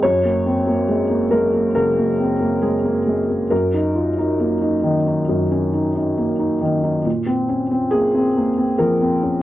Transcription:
0.03 F#2 C#5
0.24 A#3
0.46 C4
0.67 A#3
0.89 G#3
1.10 A#3
1.31 G#3 A#4
1.54 A#3
1.75 C#3 A#4
1.97 A#3
2.19 C4
2.40 A#3
2.61 G#3 G#4
2.84 A#3
3.06 G#3
3.29 A#3
3.50 F#2 A#4
3.74 D#4
3.95 F4
4.18 D#4
4.39 A#3
4.61 D#4
4.83 D#3
5.07 D#4
5.29 F#2
5.51 C#4
5.73 D#4
5.95 D#4
6.18 A#3
6.39 D#4
6.62 D#3
6.84 D#4
7.05 A#2
7.26 C4
7.49 C#4
7.71 C4
7.91 A#3 G#4
8.14 C4
8.36 A#3
8.58 C4
8.78 F3 A#4
9.01 C4
9.23 C#4

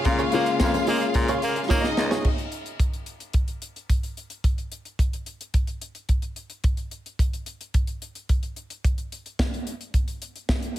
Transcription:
Already playing: C#3 G#3 A#3 F4 G#4 F5
0.05 A#2 C#3 G#3 A#3 C#4, muted clean electric guitar stroke, kick, closed hi-hat, tambourine
0.19 F4 G#4 C#5, closed hi-hat
0.32 C#3 G#3 A#3 F4 G#4 C#5, closed hi-hat, tambourine
0.46 muted clean electric guitar stroke, closed hi-hat, tambourine
0.60 F2, kick, snare, tambourine
0.74 muted clean electric guitar stroke, closed hi-hat, tambourine
0.87 A#3 F4 G#4 D#5, open hi-hat, tambourine
1.01 muted clean electric guitar stroke, closed hi-hat, tambourine
1.14 A#2, muted clean electric guitar stroke, kick, closed hi-hat, tambourine
1.28 F4 G#4 C#5, closed hi-hat
1.42 A#3, muted clean electric guitar stroke, closed hi-hat, tambourine
1.56 muted clean electric guitar stroke, closed hi-hat
1.69 A#3 D#4 F4 G#4 C#5 D#5, kick, snare, tambourine
1.84 muted clean electric guitar stroke, snare
1.97 C#2, muted clean electric guitar stroke, snare
2.11 F4 G#4 C#5, snare
2.24 kick, crash
2.38 closed hi-hat
2.52 closed hi-hat
2.66 closed hi-hat
2.79 kick, closed hi-hat
2.93 closed hi-hat
3.06 closed hi-hat
3.20 closed hi-hat
3.33 kick, closed hi-hat
3.48 closed hi-hat
3.62 closed hi-hat
3.76 closed hi-hat
3.90 kick, closed hi-hat
4.03 closed hi-hat
4.17 closed hi-hat
4.30 closed hi-hat
4.44 kick, closed hi-hat
4.58 closed hi-hat
4.72 closed hi-hat
4.85 closed hi-hat
4.99 kick, closed hi-hat
5.13 closed hi-hat
5.26 closed hi-hat
5.41 closed hi-hat
5.54 kick, closed hi-hat
5.67 closed hi-hat
5.81 closed hi-hat
5.95 closed hi-hat
6.09 kick, closed hi-hat
6.22 closed hi-hat
6.36 closed hi-hat
6.50 closed hi-hat
6.64 kick, closed hi-hat
6.77 closed hi-hat
6.91 closed hi-hat
7.06 closed hi-hat
7.19 kick, closed hi-hat
7.33 closed hi-hat
7.46 closed hi-hat
7.61 closed hi-hat
7.74 kick, closed hi-hat
7.87 closed hi-hat
8.02 closed hi-hat
8.15 closed hi-hat
8.29 kick, closed hi-hat
8.43 closed hi-hat
8.56 closed hi-hat
8.70 closed hi-hat
8.85 kick, closed hi-hat
8.98 closed hi-hat
9.12 closed hi-hat
9.26 closed hi-hat
9.39 kick, snare
9.54 closed hi-hat
9.67 closed hi-hat
9.81 closed hi-hat
9.94 kick, closed hi-hat
10.08 closed hi-hat
10.22 closed hi-hat
10.36 closed hi-hat
10.49 kick, snare
10.62 closed hi-hat

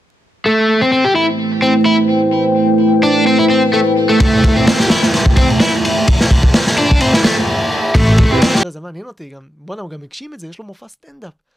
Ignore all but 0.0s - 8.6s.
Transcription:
0.45 A3 E4 B4 C5 G5
0.81 C4
0.92 C4
1.05 G4
1.15 E4
1.62 C4
1.85 E4
3.03 D4
3.27 C4
3.39 E4
3.50 C4
3.73 A3
4.09 A3
4.20 A3, kick, ride
4.44 kick, ride
4.56 C4
4.67 C4, snare, ride
4.79 G4, snare
4.90 E4, snare, ride
5.03 snare
5.14 snare, ride
5.26 kick
5.37 C4, kick, ride
5.50 ride
5.60 E4, snare, ride
5.85 ride
6.08 kick, ride
6.21 snare
6.31 kick, ride
6.43 kick
6.54 snare, ride
6.67 snare
6.77 D4, ride
6.91 kick
7.01 C4, ride
7.13 E4, snare
7.24 A3, snare, ride
7.95 A1 A3 E4, kick, ride
8.18 kick, ride
8.31 C4 E4 G4 B4
8.42 C4, snare, ride
8.54 G4, snare

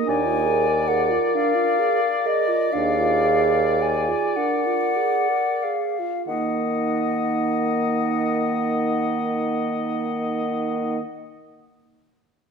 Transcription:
Already playing: A#4
0.06 D#2 D4 D5 G#5
0.26 F4
0.45 G#4
0.68 A#4
0.88 G#4 F#5
1.11 F4
1.34 D4 F5
1.55 F4
1.79 G#4
2.02 A#4
2.26 G#4 D#5
2.48 F4
2.73 D#2 D4 G#4 F5
2.99 F4
3.25 G#4
3.54 A#4
3.80 G#4 G#5
4.08 F4
4.36 D4 A#4 F#5
4.66 F4
4.97 G#4
5.29 A#4
5.63 G#4 F5
5.99 F4
6.26 D#3 A#3 D#5 F#5
6.31 D#4

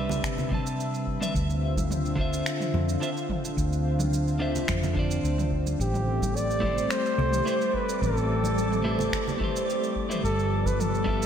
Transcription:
Already playing: C2 C3 G3 C4 D4 B4 E5
0.09 low conga, shaker
0.23 finger snap, kick, shaker
0.38 low conga, shaker
0.49 C3 C4 D4, kick, mid tom
0.53 B4 A5
0.67 shaker
0.80 shaker
0.94 shaker
1.07 kick
1.20 C3 C4 D4 B4 E5, mid tom, shaker
1.35 D2 D3 C4 F4, kick, shaker
1.50 shaker
1.77 kick, high conga, shaker
1.91 mid tom, shaker
2.06 shaker
2.16 D3 D4 F4, kick
2.20 C5 E5
2.33 shaker
2.46 finger snap, shaker
2.60 mid tom, shaker
2.74 F2, low conga
2.89 shaker
3.00 D3 D4 F4 C5 E5, shaker
3.17 shaker
3.29 kick, mid tom
3.45 shaker
3.57 D2, kick, shaker
3.73 shaker
3.99 mid tom, high conga, shaker
4.13 shaker
4.28 shaker
4.39 D3 D4 F4 C5 E5
4.55 low conga, shaker
4.68 F2, finger snap, kick, mid tom, shaker
4.83 low conga, shaker
4.93 D3 D4 F4 C5, kick
4.99 D5
5.11 shaker
5.23 D2, shaker
5.38 mid tom, shaker
5.52 kick
5.66 high conga, shaker
5.79 A1 G3 A3 G4 D5 D6, kick, shaker
5.94 mid tom, shaker
6.21 kick, high conga, shaker
6.36 D5, shaker
6.51 shaker
6.60 A3 E4 G4, kick, mid tom
6.64 A4 C5
6.78 shaker
6.90 C5, finger snap, shaker
7.06 shaker
7.18 C2, low conga
7.32 mid tom, shaker
7.45 A3 E4 G4 B4 C5, shaker
7.61 shaker
7.74 B4, kick
7.89 shaker
8.02 A1 A4, kick, mid tom, shaker
8.17 shaker
8.44 high conga, shaker
8.58 shaker
8.72 mid tom, shaker
8.84 A3 E4 G4 B4 C5
8.99 low conga, shaker
9.13 finger snap, kick, shaker
9.28 low conga, shaker
9.38 A3 E4 G4 B4, kick, mid tom
9.44 C5
9.56 shaker
9.70 shaker
9.84 shaker
9.96 kick
10.09 A3 E4 G4 B4 C5, mid tom, shaker
10.24 G1 F3 B3 A4, kick, shaker
10.39 shaker
10.66 B4, kick, high conga, shaker
10.80 A4, mid tom, shaker
10.95 shaker
11.04 G3 D4 E4 F4, kick
11.09 A4 B4

